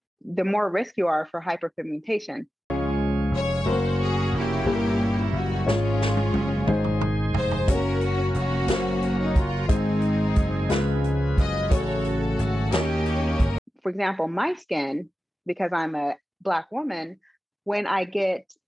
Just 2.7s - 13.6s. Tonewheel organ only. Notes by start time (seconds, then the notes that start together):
Already playing: F3 G#3 C#4 G#4
3.65 C#3 A#3 C#4 A#4
4.66 E3 A#3 C#4 F#4
4.73 G3
5.67 E3 G#3 C#4 G#4
5.74 F3
6.69 D#3 G#3 G#4 C5
7.69 F#3 A#3 C#4 A#4
9.69 D#3 G#3 C4 G#4
10.70 C#3 F3 F#4 B4
10.76 G#4
11.70 F#3 A3 C#4 A4
12.71 D#3 A#3 C#4 G4